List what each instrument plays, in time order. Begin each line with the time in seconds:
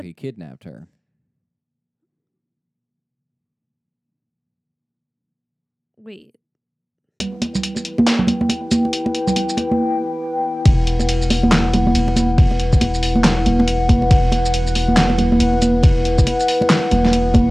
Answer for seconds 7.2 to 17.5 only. Already playing: analog synth pad E4 B4
7.20 analog synth pad G5, closed hi-hat, muted conga
7.42 closed hi-hat, muted conga
7.55 low conga, shaker
7.63 closed hi-hat
7.76 muted conga, shaker
7.85 closed hi-hat
7.98 muted conga, high conga
8.06 snare, closed hi-hat
8.19 low conga
8.27 closed hi-hat, muted conga, high conga
8.41 high conga
8.49 closed hi-hat, muted conga
8.71 closed hi-hat, high conga, shaker
8.85 muted conga
8.93 closed hi-hat
9.06 muted conga
9.14 closed hi-hat
9.27 low conga, shaker
9.36 closed hi-hat, muted conga
9.49 shaker
9.57 closed hi-hat, muted conga
9.71 high conga
10.65 sub bass E1, analog synth pad E4 B4 F#5, kick, closed hi-hat, ride
10.87 closed hi-hat
10.99 muted conga, shaker
11.09 closed hi-hat, ride
11.22 shaker
11.30 open hi-hat, muted conga
11.43 high conga
11.52 snare, clap, closed hi-hat, ride
11.73 closed hi-hat, muted conga, high conga, low conga
11.87 high conga
11.95 sub bass E1, closed hi-hat, ride
12.08 muted conga
12.16 closed hi-hat, high conga, shaker
12.38 kick, closed hi-hat, ride
12.51 muted conga
12.60 closed hi-hat
12.73 kick, shaker
12.81 sub bass E1, closed hi-hat, ride, muted conga
12.95 shaker
13.03 open hi-hat
13.16 high conga
13.24 snare, clap, closed hi-hat, ride, muted conga
13.46 sub bass E1, closed hi-hat, high conga, low conga
13.59 muted conga, high conga
13.68 closed hi-hat, ride
13.89 kick, closed hi-hat, high conga
14.02 muted conga
14.11 sub bass E1, kick, closed hi-hat, ride
14.32 closed hi-hat, muted conga
14.46 shaker
14.54 closed hi-hat, ride
14.67 shaker
14.75 open hi-hat, muted conga
14.89 high conga
14.97 snare, clap, closed hi-hat, ride
15.10 muted conga
15.18 closed hi-hat, high conga, low conga
15.32 high conga
15.40 sub bass E1, closed hi-hat, ride
15.54 muted conga
15.62 closed hi-hat, high conga, shaker
15.83 kick, closed hi-hat, ride, muted conga
16.05 closed hi-hat
16.18 kick, shaker
16.27 closed hi-hat, ride, muted conga
16.40 shaker
16.48 open hi-hat
16.61 muted conga, high conga
16.70 snare, clap, closed hi-hat, ride
16.91 sub bass E1, closed hi-hat, high conga, low conga
17.04 snare, muted conga, high conga
17.13 closed hi-hat, ride
17.34 kick, closed hi-hat, muted conga, high conga